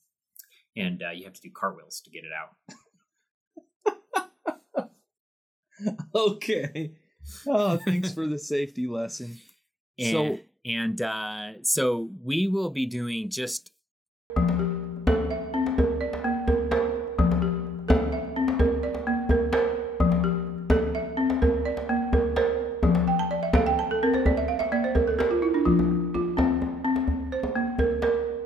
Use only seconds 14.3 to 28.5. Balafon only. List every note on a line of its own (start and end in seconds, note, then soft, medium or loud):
14.30 14.59 A#4 medium
14.36 14.83 F3 medium
14.59 15.30 G4 medium
15.07 15.54 A4 medium
15.31 16.01 E5 medium
15.54 15.77 C4 medium
15.78 16.46 A#4 medium
16.01 16.71 D5 medium
16.24 16.71 A#3 medium
16.48 16.70 A#4 medium
16.71 17.18 A#4 medium
16.71 17.42 C5 medium
17.19 17.65 F3 medium
17.42 18.13 G4 medium
17.88 18.36 A4 medium
18.12 18.83 E5 medium
18.36 18.60 C4 medium
18.59 19.29 A#4 medium
18.83 19.54 D5 medium
19.07 19.54 A#3 medium
19.31 19.53 A#4 medium
19.54 20.01 A#4 medium
19.54 20.24 C5 medium
20.00 20.48 F3 medium
20.24 20.95 G4 medium
20.71 21.18 A4 medium
20.95 21.66 E5 medium
21.17 21.41 C4 medium
21.42 22.12 A#4 medium
21.65 22.36 D5 medium
21.89 22.36 A#3 medium
22.13 22.36 A#4 medium
22.37 22.84 A#4 medium
22.37 23.07 C5 medium
22.83 23.31 F3 medium
23.08 23.29 G5 medium
23.19 23.41 A5 medium
23.31 23.53 D5 medium
23.43 23.64 E5 medium
23.55 23.90 A4 medium
23.55 23.77 F5 medium
23.67 23.88 G5 medium
23.79 24.00 A5 medium
23.91 24.12 A4 medium
24.03 24.26 C4 medium
24.03 24.24 A#4 medium
24.14 24.36 C5 medium
24.26 24.47 D5 medium
24.37 24.58 E5 medium
24.48 24.70 F5 medium
24.59 24.82 E5 medium
24.72 25.19 A#3 medium
24.72 24.94 D5 medium
24.84 25.06 C5 medium
24.95 25.17 A#4 medium
25.07 25.29 A4 medium
25.19 25.41 G4 medium
25.19 25.66 A#4 medium
25.31 25.53 F4 medium
25.42 25.64 E4 medium
25.54 25.76 D4 medium
25.65 26.13 F3 medium
25.65 26.13 F4 medium
26.14 26.85 F4 medium
26.37 26.83 C4 medium
26.85 27.08 C4 medium
27.32 28.03 C5 medium
27.55 28.02 A#3 medium
27.79 28.02 A#4 medium
28.03 28.45 A#4 medium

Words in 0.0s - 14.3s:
and uh, you have to do cartwheels to get it out. okay. Oh, thanks for the safety lesson. And, So- and uh, so we will be doing just